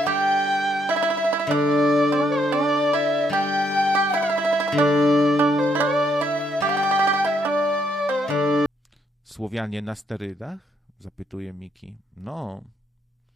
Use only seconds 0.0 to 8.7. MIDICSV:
0, 0, Header, 1, 5, 480
1, 0, Start_track
1, 0, Tempo, 813008
1, 43, Time_signature, 4, 2, 24, 8
1, 2923, Tempo, 840336
1, 5041, End_track
2, 0, Start_track
2, 0, Title_t, "Dizi"
2, 0, Program_c, 0, 73
2, 44, Note_on_c, 0, 79, 77
2, 368, Note_off_c, 0, 79, 0
2, 528, Note_on_c, 0, 76, 74
2, 858, Note_off_c, 0, 76, 0
2, 875, Note_on_c, 0, 74, 71
2, 1332, Note_off_c, 0, 74, 0
2, 1354, Note_on_c, 0, 72, 55
2, 1466, Note_off_c, 0, 72, 0
2, 1485, Note_on_c, 0, 74, 72
2, 1938, Note_off_c, 0, 74, 0
2, 1962, Note_on_c, 0, 79, 84
2, 2457, Note_on_c, 0, 76, 74
2, 2466, Note_off_c, 0, 79, 0
2, 2776, Note_off_c, 0, 76, 0
2, 2776, Note_on_c, 0, 76, 48
2, 2816, Note_on_c, 0, 74, 73
2, 2825, Note_off_c, 0, 76, 0
2, 3135, Note_off_c, 0, 74, 0
2, 3287, Note_on_c, 0, 72, 67
2, 3404, Note_on_c, 0, 74, 74
2, 3413, Note_off_c, 0, 72, 0
2, 3449, Note_on_c, 0, 72, 57
2, 3458, Note_off_c, 0, 74, 0
2, 3485, Note_on_c, 0, 74, 71
2, 3493, Note_off_c, 0, 72, 0
2, 3640, Note_on_c, 0, 76, 71
2, 3649, Note_off_c, 0, 74, 0
2, 3875, Note_off_c, 0, 76, 0
2, 3882, Note_on_c, 0, 79, 83
2, 4239, Note_on_c, 0, 76, 67
2, 4248, Note_off_c, 0, 79, 0
2, 4320, Note_off_c, 0, 76, 0
2, 4320, Note_on_c, 0, 76, 47
2, 4362, Note_on_c, 0, 74, 63
2, 4370, Note_off_c, 0, 76, 0
2, 4720, Note_on_c, 0, 72, 60
2, 4729, Note_off_c, 0, 74, 0
2, 4795, Note_off_c, 0, 72, 0
2, 4799, Note_on_c, 0, 76, 45
2, 4839, Note_on_c, 0, 74, 54
2, 4848, Note_off_c, 0, 76, 0
2, 5041, Note_off_c, 0, 74, 0
2, 5041, End_track
3, 0, Start_track
3, 0, Title_t, "Erhu"
3, 0, Program_c, 1, 110
3, 56, Note_on_c, 1, 79, 89
3, 535, Note_on_c, 1, 76, 76
3, 544, Note_off_c, 1, 79, 0
3, 893, Note_on_c, 1, 74, 82
3, 901, Note_off_c, 1, 76, 0
3, 1368, Note_on_c, 1, 72, 74
3, 1377, Note_off_c, 1, 74, 0
3, 1487, Note_on_c, 1, 74, 85
3, 1496, Note_off_c, 1, 72, 0
3, 1734, Note_on_c, 1, 76, 76
3, 1743, Note_off_c, 1, 74, 0
3, 1965, Note_off_c, 1, 76, 0
3, 1969, Note_on_c, 1, 79, 77
3, 2463, Note_on_c, 1, 76, 82
3, 2472, Note_off_c, 1, 79, 0
3, 2823, Note_on_c, 1, 74, 78
3, 2832, Note_off_c, 1, 76, 0
3, 3286, Note_on_c, 1, 72, 72
3, 3295, Note_off_c, 1, 74, 0
3, 3410, Note_on_c, 1, 74, 81
3, 3418, Note_off_c, 1, 72, 0
3, 3650, Note_on_c, 1, 76, 75
3, 3658, Note_off_c, 1, 74, 0
3, 3880, Note_off_c, 1, 76, 0
3, 3888, Note_on_c, 1, 79, 85
3, 4247, Note_on_c, 1, 76, 66
3, 4255, Note_off_c, 1, 79, 0
3, 4364, Note_on_c, 1, 74, 67
3, 4372, Note_off_c, 1, 76, 0
3, 4716, Note_on_c, 1, 72, 66
3, 4724, Note_off_c, 1, 74, 0
3, 4834, Note_off_c, 1, 72, 0
3, 4837, Note_on_c, 1, 74, 66
3, 5041, Note_off_c, 1, 74, 0
3, 5041, End_track
4, 0, Start_track
4, 0, Title_t, "Pipa"
4, 0, Program_c, 2, 105
4, 39, Note_on_c, 2, 67, 72
4, 494, Note_off_c, 2, 67, 0
4, 526, Note_on_c, 2, 64, 60
4, 561, Note_off_c, 2, 64, 0
4, 568, Note_on_c, 2, 64, 53
4, 598, Note_off_c, 2, 64, 0
4, 605, Note_on_c, 2, 64, 63
4, 644, Note_off_c, 2, 64, 0
4, 650, Note_on_c, 2, 64, 54
4, 685, Note_off_c, 2, 64, 0
4, 692, Note_on_c, 2, 64, 50
4, 728, Note_off_c, 2, 64, 0
4, 735, Note_on_c, 2, 64, 52
4, 772, Note_off_c, 2, 64, 0
4, 784, Note_on_c, 2, 64, 66
4, 817, Note_off_c, 2, 64, 0
4, 824, Note_on_c, 2, 64, 52
4, 859, Note_off_c, 2, 64, 0
4, 891, Note_on_c, 2, 62, 76
4, 1220, Note_off_c, 2, 62, 0
4, 1253, Note_on_c, 2, 62, 66
4, 1468, Note_off_c, 2, 62, 0
4, 1490, Note_on_c, 2, 62, 72
4, 1706, Note_off_c, 2, 62, 0
4, 1732, Note_on_c, 2, 64, 62
4, 1949, Note_off_c, 2, 64, 0
4, 1966, Note_on_c, 2, 67, 69
4, 2300, Note_off_c, 2, 67, 0
4, 2331, Note_on_c, 2, 67, 72
4, 2438, Note_off_c, 2, 67, 0
4, 2442, Note_on_c, 2, 64, 67
4, 2481, Note_off_c, 2, 64, 0
4, 2494, Note_on_c, 2, 64, 49
4, 2528, Note_off_c, 2, 64, 0
4, 2536, Note_on_c, 2, 64, 57
4, 2570, Note_off_c, 2, 64, 0
4, 2585, Note_on_c, 2, 64, 48
4, 2616, Note_off_c, 2, 64, 0
4, 2625, Note_on_c, 2, 64, 53
4, 2658, Note_off_c, 2, 64, 0
4, 2672, Note_on_c, 2, 64, 45
4, 2703, Note_off_c, 2, 64, 0
4, 2716, Note_on_c, 2, 64, 66
4, 2746, Note_off_c, 2, 64, 0
4, 2762, Note_on_c, 2, 64, 53
4, 2791, Note_off_c, 2, 64, 0
4, 2824, Note_on_c, 2, 62, 72
4, 3149, Note_off_c, 2, 62, 0
4, 3175, Note_on_c, 2, 62, 69
4, 3352, Note_off_c, 2, 62, 0
4, 3381, Note_on_c, 2, 64, 54
4, 3409, Note_off_c, 2, 64, 0
4, 3410, Note_on_c, 2, 62, 81
4, 3625, Note_off_c, 2, 62, 0
4, 3643, Note_on_c, 2, 64, 65
4, 3860, Note_off_c, 2, 64, 0
4, 3877, Note_on_c, 2, 67, 70
4, 3909, Note_off_c, 2, 67, 0
4, 3916, Note_on_c, 2, 67, 50
4, 3954, Note_off_c, 2, 67, 0
4, 3961, Note_on_c, 2, 67, 56
4, 3990, Note_off_c, 2, 67, 0
4, 3997, Note_on_c, 2, 67, 51
4, 4036, Note_off_c, 2, 67, 0
4, 4043, Note_on_c, 2, 67, 63
4, 4081, Note_off_c, 2, 67, 0
4, 4089, Note_on_c, 2, 67, 51
4, 4126, Note_off_c, 2, 67, 0
4, 4135, Note_on_c, 2, 67, 64
4, 4163, Note_off_c, 2, 67, 0
4, 4170, Note_on_c, 2, 67, 59
4, 4209, Note_off_c, 2, 67, 0
4, 4234, Note_on_c, 2, 64, 66
4, 4344, Note_off_c, 2, 64, 0
4, 4350, Note_on_c, 2, 62, 57
4, 4692, Note_off_c, 2, 62, 0
4, 4716, Note_on_c, 2, 60, 55
4, 4829, Note_off_c, 2, 60, 0
4, 4837, Note_on_c, 2, 62, 55
4, 5041, Note_off_c, 2, 62, 0
4, 5041, End_track
5, 0, Start_track
5, 0, Title_t, "Guzheng"
5, 0, Program_c, 3, 107
5, 0, Note_on_c, 3, 50, 56
5, 35, Note_on_c, 3, 55, 50
5, 394, Note_off_c, 3, 50, 0
5, 867, Note_on_c, 3, 50, 60
5, 1472, Note_off_c, 3, 55, 0
5, 1945, Note_on_c, 3, 55, 52
5, 2315, Note_off_c, 3, 50, 0
5, 2787, Note_on_c, 3, 50, 61
5, 3392, Note_off_c, 3, 55, 0
5, 3868, Note_on_c, 3, 55, 53
5, 4223, Note_off_c, 3, 50, 0
5, 4825, Note_on_c, 3, 50, 50
5, 5041, Note_off_c, 3, 50, 0
5, 5041, Note_off_c, 3, 55, 0
5, 5041, End_track
0, 0, End_of_file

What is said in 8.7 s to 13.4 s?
Słowianie na sterydach? Zapytuje Miki. No.